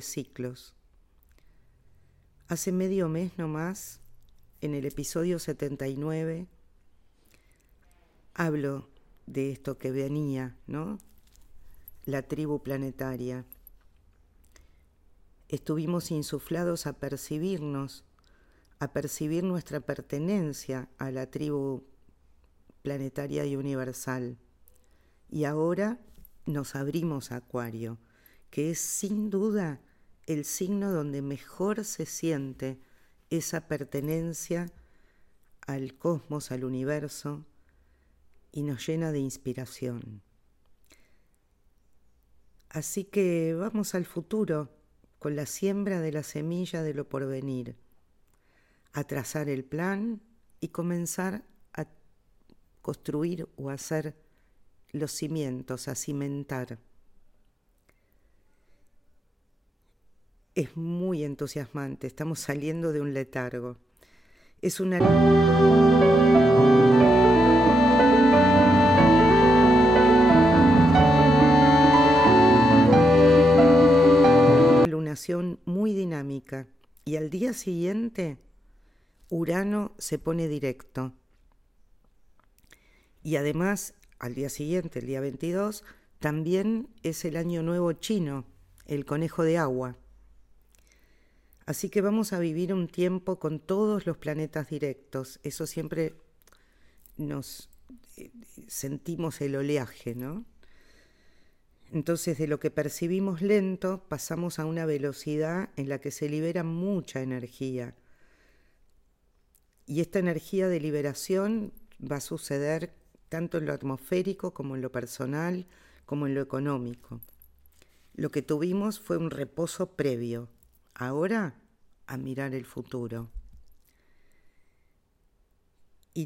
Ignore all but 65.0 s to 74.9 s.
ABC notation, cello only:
X:1
M:3/4
L:1/8
Q:1/4=91
K:Edor
V:1 name="Cello"
G4 G2 | F E D C D2 | E G F2 E C | D B, C D F C |
D2 B, C D E |]